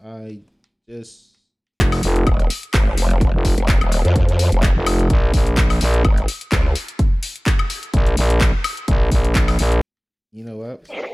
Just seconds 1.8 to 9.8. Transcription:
Already playing: fm bass F1
1.92 open hi-hat, high woodblock
2.03 fm bass F1, open hi-hat
2.16 closed hi-hat
2.27 wobble bass D#1, kick, closed hi-hat, high woodblock
2.40 closed hi-hat
2.50 open hi-hat
2.63 closed hi-hat
2.74 wobble bass G#1, kick, clap, closed hi-hat
2.97 wobble bass F1, open hi-hat
3.10 closed hi-hat
3.21 kick, closed hi-hat
3.34 fm bass F1
3.45 kick, open hi-hat
3.58 wobble bass F1, closed hi-hat
3.68 kick, clap, closed hi-hat
3.81 wobble bass D#1, closed hi-hat, high woodblock
3.92 open hi-hat
4.05 wobble bass F2, closed hi-hat
4.16 kick, closed hi-hat
4.29 closed hi-hat
4.39 open hi-hat
4.52 wobble bass F1, closed hi-hat
4.63 kick, clap, closed hi-hat
4.76 fm bass F1
4.86 open hi-hat, high woodblock
4.99 closed hi-hat
5.10 fm bass A#1, kick, closed hi-hat
5.34 fm bass A#1, kick, open hi-hat
5.47 closed hi-hat
5.57 kick, clap, closed hi-hat
5.70 open hi-hat, high woodblock
5.81 fm bass A#1, open hi-hat
5.94 closed hi-hat
6.05 wobble bass G#1, kick, closed hi-hat, high woodblock
6.18 closed hi-hat
6.28 open hi-hat
6.41 closed hi-hat
6.52 wobble bass C#2, kick, clap, closed hi-hat
6.75 open hi-hat
6.88 closed hi-hat
6.99 kick, closed hi-hat
7.23 open hi-hat
7.36 closed hi-hat
7.46 kick, clap, closed hi-hat
7.59 closed hi-hat, high woodblock
7.70 open hi-hat
7.83 closed hi-hat
7.94 fm bass A#1, kick, closed hi-hat
8.06 closed hi-hat
8.17 fm bass A#1, open hi-hat
8.30 closed hi-hat
8.41 kick, clap, closed hi-hat
8.64 open hi-hat, high woodblock
8.77 closed hi-hat
8.88 fm bass A#1, kick, closed hi-hat
9.12 fm bass A#1, kick, open hi-hat
9.24 closed hi-hat
9.35 kick, clap, closed hi-hat
9.48 open hi-hat, high woodblock
9.59 fm bass A#1, open hi-hat
9.72 closed hi-hat

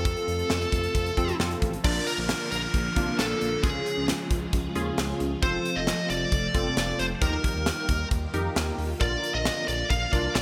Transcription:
Already playing: analog synth bass F2, string machine C3 F3 A3 F4 A4, analog polysynth C4 F4 A4, lead electric guitar A4
0.05 kick, closed hi-hat
0.17 closed hi-hat
0.28 analog synth bass F2, closed hi-hat
0.39 closed hi-hat
0.50 analog synth bass F2, snare
0.61 closed hi-hat
0.72 analog synth bass F2, kick, closed hi-hat
0.83 closed hi-hat
0.95 analog synth bass F2, kick, closed hi-hat
1.06 closed hi-hat
1.17 analog synth bass F2, analog polysynth C4 F4 A4, kick, closed hi-hat
1.29 closed hi-hat
1.40 analog synth bass F2, analog polysynth C4 F4 A4, snare
1.51 closed hi-hat
1.62 analog synth bass A1, kick, closed hi-hat
1.73 closed hi-hat
1.84 analog synth bass A#1, string machine D3 F3 A#3 F4 D5, analog polysynth D4 F4 A#4, lead electric guitar D5, kick, crash, downlifter
2.07 lead electric guitar A#4, closed hi-hat
2.18 analog synth bass A#1
2.29 snare, closed hi-hat
2.51 analog synth bass A#1, lead electric guitar A#4, closed hi-hat
2.74 analog synth bass A#1, kick, closed hi-hat
2.96 analog synth bass C2, analog polysynth A#3 D4 F4, kick, closed hi-hat
3.19 analog synth bass A#1, lead electric guitar A4, snare, closed hi-hat
3.41 analog synth bass A#1, closed hi-hat
3.63 analog synth bass C#2, string machine C#3 F3 G#3 F4 G#4, analog polysynth C#4 F4 G#4, lead electric guitar G#4, kick, closed hi-hat
3.86 closed hi-hat
3.97 analog synth bass C#2
4.08 snare, closed hi-hat
4.31 analog synth bass C#2, kick, closed hi-hat
4.53 analog synth bass C#2, kick, closed hi-hat
4.75 analog synth bass D#2, analog polysynth C#4 F4 G#4, closed hi-hat
4.98 analog synth bass C#2, snare, closed hi-hat
5.20 analog synth bass C#2, closed hi-hat
5.42 analog synth bass F1, string machine C3 A3 A4, analog polysynth C4 F4 A4, lead electric guitar C5, kick, closed hi-hat
5.65 closed hi-hat
5.76 analog synth bass F1, lead electric guitar D#5
5.87 snare, closed hi-hat
6.10 analog synth bass F1, lead electric guitar D5, closed hi-hat
6.32 analog synth bass F1, kick, closed hi-hat
6.54 analog synth bass G1, analog polysynth C4 F4 A4, kick, closed hi-hat
6.77 analog synth bass F1, snare, closed hi-hat
6.99 analog synth bass F1, lead electric guitar C5, closed hi-hat
7.21 analog synth bass D#2, string machine D#3 G3 A#3 F4 G4, analog polysynth D#4 G4 A#4, lead electric guitar A#4, kick, closed hi-hat
7.44 kick, closed hi-hat
7.55 analog synth bass D#2
7.66 snare, closed hi-hat
7.89 analog synth bass D#2, kick, closed hi-hat
8.11 analog synth bass D#2, kick, closed hi-hat
8.34 analog synth bass F2, analog polysynth D#4 G4 A#4, closed hi-hat
8.56 analog synth bass D#2, snare, closed hi-hat
8.78 analog synth bass D#2, open hi-hat
9.01 analog synth bass A#1, analog polysynth D3 F4 A#4, string machine D3 F3 A#4, lead electric guitar D5, kick, closed hi-hat
9.24 closed hi-hat
9.34 analog synth bass A#1, lead electric guitar D#5
9.45 snare, closed hi-hat
9.68 analog synth bass A#1, lead electric guitar D5, closed hi-hat
9.90 analog synth bass A#1, lead electric guitar F5, kick, closed hi-hat
10.13 analog synth bass C2, analog polysynth D4 F4 A#4, lead electric guitar D5, kick, closed hi-hat
10.35 analog synth bass A#1, lead electric guitar D5, snare, closed hi-hat

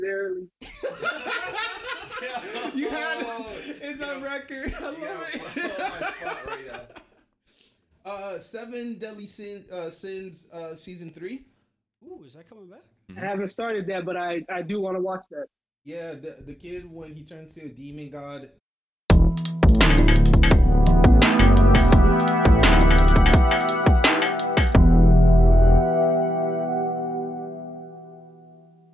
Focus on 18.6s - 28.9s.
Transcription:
19.10 detuned saw bass E1, kalimba E3, ambient pad B3, kick, closed hi-hat
19.34 ambient pad G4, open hi-hat
19.45 closed hi-hat
19.63 detuned saw bass A1, kick, closed hi-hat
19.69 closed hi-hat
19.75 closed hi-hat
19.80 detuned saw bass D1, snare, closed hi-hat
19.86 ambient pad E5
19.90 struck metal
19.98 kalimba E4, closed hi-hat
20.08 struck metal
20.16 closed hi-hat
20.26 open hi-hat
20.32 ambient pad F#5, kick, closed hi-hat
20.43 struck metal
20.51 kick, closed hi-hat
20.87 kalimba E3, closed hi-hat
21.04 detuned saw bass A1, kalimba B3, kick, closed hi-hat
21.22 kalimba A3, snare, closed hi-hat
21.39 detuned saw bass F#1, open hi-hat, struck metal
21.57 closed hi-hat
21.75 detuned saw bass E1, kick, closed hi-hat, struck metal
21.77 closed hi-hat
21.80 closed hi-hat
21.82 closed hi-hat
21.85 closed hi-hat
21.87 closed hi-hat
21.88 closed hi-hat
21.90 detuned saw bass E1, kalimba E3, closed hi-hat
21.92 kick, closed hi-hat
22.20 open hi-hat
22.28 closed hi-hat
22.45 detuned saw bass A1, kick, closed hi-hat
22.63 detuned saw bass D1, snare, closed hi-hat
22.73 struck metal
22.81 kalimba E4, closed hi-hat
22.91 struck metal
22.98 closed hi-hat
23.08 open hi-hat
23.16 kick, closed hi-hat
23.26 struck metal
23.34 kick, closed hi-hat
23.51 struck metal
23.61 open hi-hat
23.69 closed hi-hat
23.86 kick, closed hi-hat
24.04 snare, closed hi-hat
24.22 open hi-hat, struck metal
24.40 closed hi-hat
24.57 kick, closed hi-hat, struck metal
24.60 closed hi-hat
24.63 closed hi-hat
24.67 closed hi-hat
24.69 closed hi-hat
24.72 detuned saw bass E1, kalimba E3, ambient pad B3, kick, closed hi-hat
24.80 ambient pad G4
24.86 ambient pad E5
24.91 ambient pad F#5

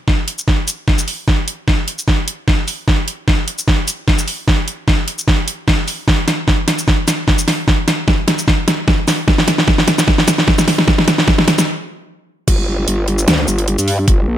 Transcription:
0.08 kick, snare
0.28 closed hi-hat
0.38 shaker
0.48 kick, snare
0.68 closed hi-hat, shaker
0.88 kick, snare
0.98 shaker
1.08 open hi-hat
1.28 kick, snare
1.48 closed hi-hat
1.68 kick, snare
1.88 closed hi-hat
1.98 shaker
2.08 kick, snare
2.28 closed hi-hat
2.48 kick, snare
2.68 open hi-hat, shaker
2.88 kick, snare
3.08 closed hi-hat
3.28 kick, snare
3.48 closed hi-hat
3.58 shaker
3.68 kick, snare
3.88 closed hi-hat, shaker
4.08 kick, snare
4.18 shaker
4.28 open hi-hat
4.48 kick, snare
4.68 closed hi-hat
4.88 kick, snare
5.08 closed hi-hat
5.18 shaker
5.28 kick, snare
5.48 closed hi-hat
5.68 kick, snare
5.88 open hi-hat, shaker
6.08 kick, snare
6.28 snare, closed hi-hat
6.48 kick, snare
6.68 snare, closed hi-hat
6.78 shaker
6.88 kick, snare
7.08 snare, closed hi-hat, shaker
7.28 kick, snare
7.38 shaker
7.48 snare, open hi-hat
7.68 kick, snare
7.88 snare, closed hi-hat
8.08 kick, snare
8.28 snare, closed hi-hat
8.38 shaker
8.48 kick, snare
8.68 snare, closed hi-hat
8.88 kick, snare
9.08 snare, open hi-hat, shaker
9.28 kick, snare
9.38 snare
9.48 snare, closed hi-hat
9.58 snare
9.68 kick, snare
9.78 snare
9.88 snare, closed hi-hat
9.98 snare, shaker
10.08 kick, snare
10.18 snare
10.28 snare, closed hi-hat, shaker
10.38 snare
10.48 kick, snare
10.58 snare, shaker
10.68 snare, open hi-hat
10.78 snare
10.88 kick, snare
10.98 snare
11.08 snare, closed hi-hat
11.18 snare
11.28 kick, snare
11.38 snare
11.48 snare, closed hi-hat
11.58 snare, closed hi-hat, shaker
12.48 wobble bass G1, kick, closed hi-hat, crash
12.88 wobble bass G1, closed hi-hat
13.08 closed hi-hat
13.18 shaker
13.28 wobble bass D2, snare, closed hi-hat
13.48 wobble bass G1, shaker
13.58 closed hi-hat
13.68 closed hi-hat
13.78 wobble bass G2, closed hi-hat, shaker
13.88 open hi-hat
14.08 wobble bass G1, kick, closed hi-hat
14.28 wobble bass A#1

